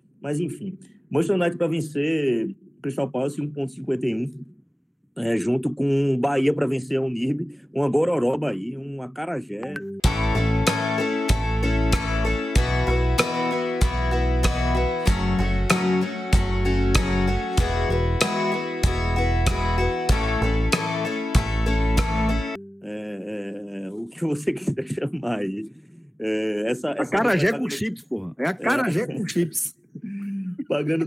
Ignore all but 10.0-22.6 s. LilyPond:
<<
  \new Staff \with { instrumentName = "Twelve-string acoustic guitar" } { \time 4/4 \key a \major \tempo 4 = 96 <a, e a cis' e' a'>8 <a cis' e' a'>8 <a, e a cis' e' a'>8 <a cis' e' a'>8 <a cis' e' a'>8 <a cis' e' a'>8 <a, e a cis' e' a'>8 <a cis' e' a'>8 | <b, e b e' fis'>8 <b e' fis'>8 <b, e b e' fis'>8 <b e' fis'>8 <e b e' fis'>8 <b e' fis'>8 <b, e b e' fis'>8 <b e' fis'>8 | <fis, cis fis a cis' fis'>8 <fis a cis' fis'>8 <fis, cis fis a cis' fis'>8 <fis a cis' fis'>8 <fis a cis' fis'>8 <fis a cis' fis'>8 <fis, cis fis a cis' fis'>8 <fis a cis' fis'>8 | <e gis b e' fis'>8 <b e' fis'>8 <e gis b e' fis'>8 <b e' fis'>8 <gis b e' fis'>8 <b e' fis'>8 <e gis b e' fis'>8 <b e' fis'>8 |
<a, e a cis' e' a'>8 <a cis' e' a'>8 <a, e a cis' e' a'>8 <a cis' e' a'>8 <a cis' e' a'>8 <a cis' e' a'>8 <a, e a cis' e' a'>8 <a cis' e' a'>8 | }
  \new Staff \with { instrumentName = "Picked electric bass" } { \clef bass \time 4/4 \key a \major a,,8 a,,8 r4 a,,2 | b,,8 b,,8 r4 b,,2 | fis,,8 fis,,8 r4 fis,,2 | e,,8 e,,8 r4 e,,2 |
a,,8 a,,8 r4 a,,2 | }
  \new DrumStaff \with { instrumentName = "Drums" } \drummode { \time 4/4 <hh bd>4 <hh ss>4 <hh bd>4 <hh bd ss>4 | <hh bd>4 <hh ss>4 <hh bd>4 <hh bd ss>4 | <hh bd>4 <hh ss>4 <hh bd>4 <hh bd ss>4 | <hh bd>4 <hh ss>4 <hh bd>4 <hh bd ss>4 |
<hh bd>4 <hh ss>4 <hh bd>4 <hh bd ss>4 | }
>>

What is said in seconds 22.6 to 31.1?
é, é, o que você quiser chamar aí. É, essa, essa Acarajé com chips, porra. É Acarajé é. com chips. Pagando